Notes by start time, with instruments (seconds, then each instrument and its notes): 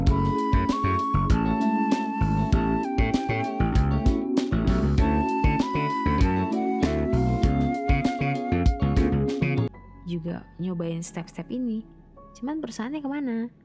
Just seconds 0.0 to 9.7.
0.06 slap bass F#1, clean electric guitar A3 E4 F#4 C#5, tine electric piano A3 C#4 E4 G#4, flute B5, kick, closed hi-hat
0.24 snare
0.37 muted clean electric guitar stroke, closed hi-hat
0.52 slap bass F#2, clean electric guitar A3 E4 F#4 C#5, kick
0.68 muted clean electric guitar stroke, muted slap bass stroke, snare, closed hi-hat
0.73 flute C#6
0.84 slap bass F#2, clean electric guitar A3 E4 F#4 C#5
0.99 muted clean electric guitar stroke, closed hi-hat
1.14 slap bass F#1, muted clean electric guitar stroke
1.29 slap bass A1, flute A5, muted clean electric guitar stroke, kick, closed hi-hat
1.45 clean electric guitar A3 E4 F#4 C#5
1.59 tine electric piano G#3 A3 C#4 E4, clean electric guitar A3 E4 F#4 E5, closed hi-hat
1.76 muted clean electric guitar stroke
1.90 clean electric guitar A3 E4 F#4 C#5, snare, closed hi-hat
2.06 muted clean electric guitar stroke
2.21 slap bass G#1, muted clean electric guitar stroke, open hi-hat
2.37 clean electric guitar A3 E4 F#4 C#5
2.52 slap bass A1, clean electric guitar A3 E4 G4 C#5, tine electric piano B3 C#4 E4 G4, flute A5, kick, closed hi-hat
2.83 flute G5, muted clean electric guitar stroke, closed hi-hat
2.98 slap bass A2, clean electric guitar A3 E4 G4 C#5, kick
3.13 muted clean electric guitar stroke, muted slap bass stroke, snare, closed hi-hat
3.29 slap bass A2, clean electric guitar A3 E4 G4 C#5
3.44 clean electric guitar A3 E4 G4 C#5, closed hi-hat
3.60 slap bass A1, muted clean electric guitar stroke
3.75 slap bass C#2, muted clean electric guitar stroke, kick, closed hi-hat
3.91 clean electric guitar A3 E4 G4 C#5
4.04 clean electric guitar A3 E4 G4 C#5, tine electric piano B3 C#4 E4 F#4, kick, snare, closed hi-hat
4.22 muted clean electric guitar stroke
4.37 muted clean electric guitar stroke, snare, closed hi-hat
4.51 slap bass A1, clean electric guitar A3 E4 G4 C#5
4.67 slap bass B1, clean electric guitar A3 E4 G4 C#5, kick, open hi-hat
4.82 slap bass C#2, muted clean electric guitar stroke
4.98 slap bass D2, clean electric guitar A3 E4 F#4 C#5, tine electric piano A3 C#4 E4 F#4, flute A5, kick, closed hi-hat
5.29 muted clean electric guitar stroke, closed hi-hat
5.43 slap bass D3, clean electric guitar A3 E4 F#4 C#5, kick
5.59 flute B5, muted slap bass stroke, snare, closed hi-hat
5.74 slap bass D3, clean electric guitar A3 E4 F#4 C#5
5.90 muted clean electric guitar stroke, closed hi-hat
6.05 slap bass D2, muted clean electric guitar stroke
6.20 slap bass F#2, flute A5, muted clean electric guitar stroke, kick, closed hi-hat
6.36 clean electric guitar A3 E4 F#4 C#5
6.51 tine electric piano A3 C#4 E4 F#4, clean electric guitar A3 E4 F#4 D5, closed hi-hat
6.55 flute F#5
6.66 muted clean electric guitar stroke
6.80 slap bass D2, clean electric guitar A3 E4 F#4 C5, tine electric piano A3 C4 E4 F#4, snare, closed hi-hat
6.86 flute E5
6.96 muted clean electric guitar stroke
7.12 slap bass B1, muted clean electric guitar stroke, open hi-hat
7.17 flute F5
7.27 clean electric guitar A3 E4 F#4 C5
7.42 slap bass C#2, clean electric guitar B3 F4 G#4 C#5, tine electric piano B3 C#4 F4 G#4, kick, closed hi-hat
7.60 snare
7.72 muted clean electric guitar stroke, closed hi-hat
7.88 slap bass C#3, clean electric guitar B3 F4 G#4 C#5, kick
8.04 muted clean electric guitar stroke, muted slap bass stroke, snare, closed hi-hat
8.19 slap bass C#3, clean electric guitar B3 F4 G#4 C#5
8.34 clean electric guitar B3 F4 G#4 C#5, closed hi-hat
8.50 slap bass F2, muted clean electric guitar stroke
8.65 muted clean electric guitar stroke, kick, closed hi-hat
8.80 slap bass C#2, clean electric guitar B3 F4 G#4 C#5
8.95 slap bass D2, clean electric guitar B3 F4 G#4 C#5, tine electric piano B3 C#4 F4 G#4, kick, snare, closed hi-hat
9.10 slap bass C#2, muted clean electric guitar stroke
9.26 muted clean electric guitar stroke, snare
9.41 slap bass C#3, clean electric guitar B3 F4 G#4 C#5, high tom
9.56 clean electric guitar B3 F4 G#4 C#5, mid tom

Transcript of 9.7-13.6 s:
juga nyobain step-step ini. Cuman perusahaannya ke mana?